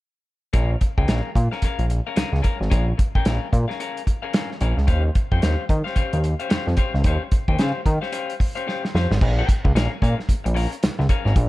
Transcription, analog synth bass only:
0.54 A#1
0.98 C#2
1.08 A#1
1.35 A#2
1.62 A#1
1.79 A#1
2.17 C#2
2.32 C#2
2.60 G#1
2.71 A#1
3.16 A#1
3.26 A#1
3.53 A#2
4.61 A#1
4.77 C#2
4.88 D#2
5.32 F2
5.43 D#2
5.70 D#3
5.96 D#2
6.13 D#2
6.51 F2
6.67 F2
6.94 C#2
7.05 D#2
7.48 D#2
7.59 C#3
7.86 D#3
8.95 F2
9.11 G#1
9.22 A#1
9.64 C#2
9.75 A#1
10.02 A#2
10.29 A#1
10.46 A#1
10.83 C#2
10.99 C#2
11.25 G#1
11.36 A#1

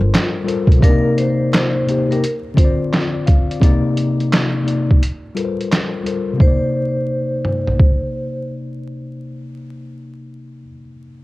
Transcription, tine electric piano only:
Already playing: G3 F4 A4 A#4 C5
0.44 G3 F4 A4 A#4 C5
0.81 C3 A#3 D4 D5
0.90 D#4
1.86 C3 A#3 D#4 G4
2.09 C3 A#3 D#4 G4
2.54 D3 C4 F4 C5
2.64 D5
3.14 D5
3.26 F5
3.51 D5
3.60 C3 A#3 D#4 D5
4.63 C3 A#3 D#4 D5
5.35 G3 F4 A4 A#4 B4
5.44 C5
6.04 G3 F4 A4 A#4 C5
6.33 C3
6.38 A#3
6.43 D#4
6.47 D5

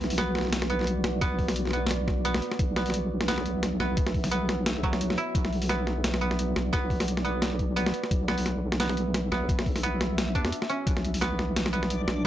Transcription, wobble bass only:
Already playing: B1
1.04 B1
1.22 B1
2.59 B1
3.80 B1
3.97 B1
5.35 B1
6.56 B1
6.73 B1
8.11 B1
9.31 B1
9.49 B1
10.35 E2
10.87 B1
12.07 B1

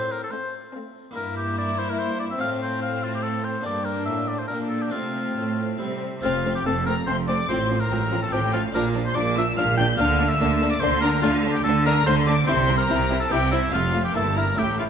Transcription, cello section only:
Already playing: A2
1.16 G2
2.41 A2
3.66 G2
4.08 A2
4.51 A#2
4.94 C3
5.38 A2
5.81 C3
6.23 F2
6.65 F2
7.07 F2
7.49 A2
7.90 A2
8.32 A2
8.74 A#2
9.16 A#2
9.57 A#2
9.98 D3
10.40 D3
10.82 D3
11.24 D3
11.65 D3
12.07 D3
12.48 C3
12.89 C3
13.31 C3
13.73 F2
14.15 G2
14.57 A2

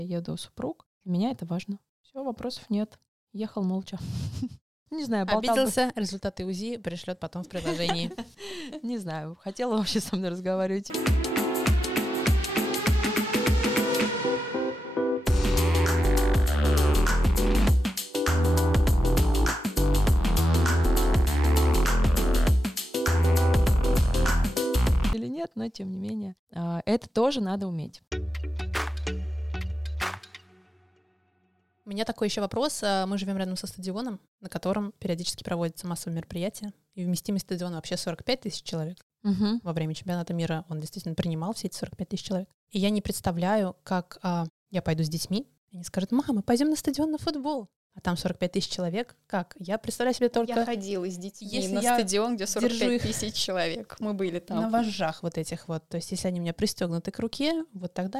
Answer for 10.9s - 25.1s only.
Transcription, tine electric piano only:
10.94 C4 E4 F#4 A4
11.24 C4 E4 F#4 A4
11.37 C4 E4 F#4 A4
11.84 C4 E4 F#4 A4
11.97 C4 E4 F#4 A4
12.57 C4 E4 F#4 A4
13.34 C4 E4 G4 B4
13.64 C4 E4 G4 B4
13.77 C4 E4 G4 B4
14.24 C4 E4 G4 B4
14.54 C4 E4 G4 C5
14.97 C4 E4 G4 B4
15.27 D4 F#4 G4 B4
15.74 D4 F#4 G4 B4
16.04 D4 F#4 G4 B4
16.17 D4 F#4 G4 B4
16.64 D4 F#4 G4 B4
16.77 D4 F#4 G4 A4
17.37 D4 F#4 G4 B4
18.14 D4 E4 G4 B4
18.44 D4 E4 G4 B4
18.57 D4 E4 G4 B4
19.04 D4 E4 G4 B4
19.17 D4 E4 G4 A4
19.77 D4 E4 G4 B4
20.54 C4 E4 F#4 A4
20.84 C4 E4 F#4 A4
20.97 C4 E4 F#4 A4
21.44 C4 E4 F#4 A4
21.57 C4 E4 F#4 A4
22.17 C4 E4 F#4 A4
22.94 C4 E4 G4 B4
23.24 C4 E4 G4 B4
23.37 C4 E4 G4 B4
23.84 C4 E4 G4 B4
24.14 C4 E4 G4 C5
24.57 C4 E4 G4 B4

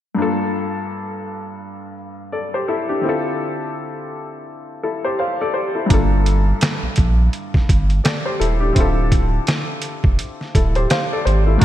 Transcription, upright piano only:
0.15 G2 A#3 D4
0.20 F4 A4
2.32 A4 D5
2.54 G4 C5
2.68 E4 A4
2.89 D4 G4
3.01 D3 C4 E4
3.07 F4 A4
4.83 E4 A4
5.04 G4 C5
5.19 C5 F5
5.41 A4 D5
5.54 G4 C5
5.75 E4 A4
5.86 G2 A#3 D4
5.92 F4 A4
8.04 A4 D5
8.25 G4 C5
8.40 E4 A4
8.60 D4 G4
8.73 D3 C4 E4
8.78 F4 A4
10.55 E4 A4
10.76 G4 C5
10.90 C5 F5
11.12 A4 D5
11.25 G4 C5
11.47 E4 A4
11.58 G2 A#3

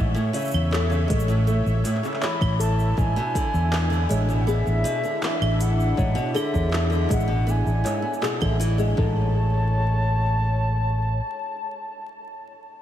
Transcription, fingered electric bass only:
Already playing: A1
0.54 E2
1.10 A1
1.66 A1
2.42 A1
2.98 A1
3.54 E2
4.11 A1
4.67 A1
5.41 A1
5.98 A1
6.54 E2
7.11 A1
7.66 A1
8.42 A1
8.98 A1

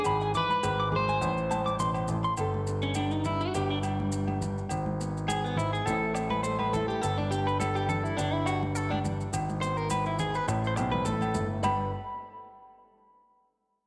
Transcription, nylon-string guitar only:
0.05 G#2
0.35 E4
0.63 G#4
0.92 G#3 G#4
1.20 A2
1.51 C4
1.80 B2
2.10 A2
2.38 G2 G3 D4 A4
2.68 D4
2.97 G3
3.27 D4
3.55 D4
3.83 G3
4.41 G2
4.69 G#2
5.00 B3
5.57 G#2
5.87 A2 A3 C4 E4
6.18 C4
6.46 A3
6.76 E4
7.32 D4
7.60 G3
7.89 D4
8.18 D4
8.46 G3
9.04 G2
9.33 G#2
9.64 B3
10.19 G#2
10.48 A2
10.78 C4
11.06 A3
11.35 E4
11.63 G2 G3 B3 D4 B4

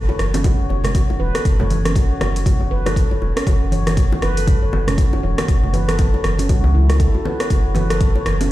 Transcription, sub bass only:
0.19 F#1
0.70 F#1
1.20 E1
1.45 F#1
2.21 F#1
2.71 F#1
3.22 E1
3.47 F#1
4.22 F#1
4.73 F#1
5.23 E1
5.48 F#1
6.24 F#1
6.49 C#2
7.50 F#1
8.26 F#1

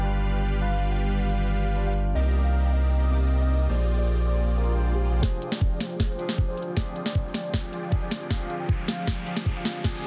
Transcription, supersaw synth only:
Already playing: G3 G4 B4 D5 F5
2.15 C4 G4 A#4 D5 D#5
3.69 A#3 F4 G4 G#4 C5 D5
5.23 F3 F4 G#4 D5 G5
5.42 F3 F4 G#4 D5 G5
5.52 F3 F4 G#4 D5 G5
5.61 F3 F4 G#4 D5 G5
5.80 F3 F4 G#4 D5 G5
6.00 F3 F4 G#4 D5 G5
6.19 F3 F4 G#4 D5 G5
6.29 F3 F4 G#4 D5 G5
6.48 F3 F4 G#4 D5 G5
6.67 F3 F4 G#4 D5 G5
6.77 F3 F4 G#4 D5 G5
6.96 F3 F4 G#4 D5 G5
7.06 F3 F4 G#4 D5 G5
7.15 F3 F4 G#4 D5 G5
7.34 F3 F4 G#4 D5 G5
7.54 F3 F4 G#4 D5 G5
7.73 F3 F4 G#4 D5 G5
7.83 F3 F4 G#4 D5 G5
8.02 F3 F4 G#4 D5 G5
8.21 F3 F4 G#4 D5 G5
8.30 F3 F4 G#4 D5 G5
8.50 F3 F4 G#4 D5 G5
8.60 F3 F4 G#4 D5 G5
8.69 F3 F4 G#4 D5 G5
8.88 F3 F4 G#4 D5 G5
9.07 F3 F4 G#4 D5 G5
9.27 F3 F4 G#4 D5 G5
9.36 F3 F4 G#4 D5 G5
9.56 F3 F4 G#4 D5 G5
9.75 F3 F4 G#4 D5 G5
9.84 F3 F4 G#4 D5 G5

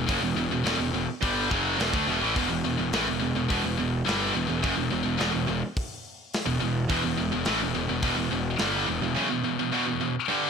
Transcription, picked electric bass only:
0.09 F#1
0.21 E1
0.35 E1
0.49 E1
0.65 E1
0.78 E1
0.93 E1
1.22 G1
1.51 F#1
1.79 E1
1.94 D2
2.07 E1
2.22 A1
2.36 E1
2.51 E1
2.64 E1
2.79 E1
2.92 A1
3.07 E1
3.20 E1
3.35 E1
3.51 E1
3.64 E1
3.79 E1
4.07 G1
4.35 E1
4.49 E1
4.64 F#1
4.77 E1
4.92 E1
5.06 E1
5.20 E1
5.34 E1
5.49 E1
6.47 E1
6.62 E1
6.90 E1
7.06 E1
7.20 E1
7.34 E1
7.48 A1
7.62 E1
7.77 E1
7.90 E1
8.03 E1
8.17 E1
8.32 E1
8.59 G1
8.88 E1
9.02 E1

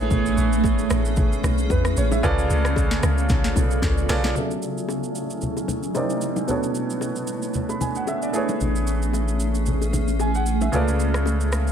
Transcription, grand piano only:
Already playing: A3 E4 G#4 B4 C#5
1.71 B4
1.98 C#5
2.12 E5
2.23 C#3 C#4 F4 A4 B4 D5
4.09 C#3 C#4 F4 A4 B4 D5
4.34 F#3 C#4 G#4 A4 E5
5.95 C3 C4 D#4 A#4 D5
6.47 B2 B3 D4 A4 C#5
7.70 B5
7.81 G#5
7.96 F#5
8.08 E5
8.23 D5
8.33 A3 E4 G#4 B4 C#5
10.21 G#5
10.35 F#5
10.62 E5
10.72 C#3 C#4 F4 A4 B4 D5

